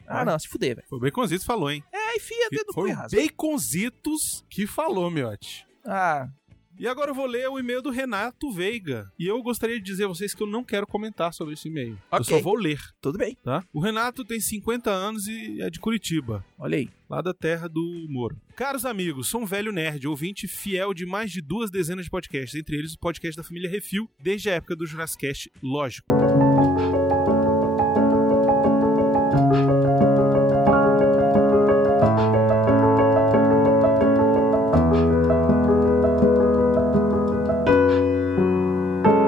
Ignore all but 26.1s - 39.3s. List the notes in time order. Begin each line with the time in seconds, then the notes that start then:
Already playing: F#2 C#3 C#4 B4 C#5 F#5 A5
26.10 A3
26.22 C#5
26.34 C#3
26.41 A5
26.58 F#2 G#5
26.76 A4
26.93 C#5
27.11 G#5
27.27 A3 C#4 C#5
27.46 A4
27.63 C#5
27.79 G#5
27.96 A3 C#4 C#5
28.12 A4
28.31 C#5
28.48 G#5
28.64 A3 C#4 C#5
28.82 A4
28.98 C#5
29.15 G#5
29.33 C#3 F5
29.50 G#4
29.68 C#5
29.85 F5
30.00 G#3 C#4 C#5
30.18 G#4
30.35 C#5
30.52 F5
30.67 G#3 C#4 C#5 G#5 C#6
30.73 F6
30.84 G#4
31.01 C#5
31.18 F5
31.35 G#3 C#4 C#5
31.52 G#4
31.68 C#5
31.85 F5
32.02 A2 E5
32.17 A4
32.34 C#5
32.50 E5
32.67 A3 C#4 C#5
32.82 A4
32.99 C#5
33.16 E5
33.34 A3 C#4 C#5
33.50 A4
33.66 C#5
33.84 E5
34.01 A3 C#4 C#5
34.19 A4
34.36 C#5
34.53 E5
34.73 E2 E5
34.91 G#4
35.10 B4
35.30 E5
35.49 G#3 B3 B4
35.68 G#4
35.85 B4
36.04 E5
36.22 G#3 B3 B4
36.40 G#4
36.58 B4
36.77 E5
36.94 G#3 B3 B4
37.13 G#4
37.32 B4
37.49 E5
37.67 F#2 B4
38.37 F#3
39.04 G#3 C#4 A4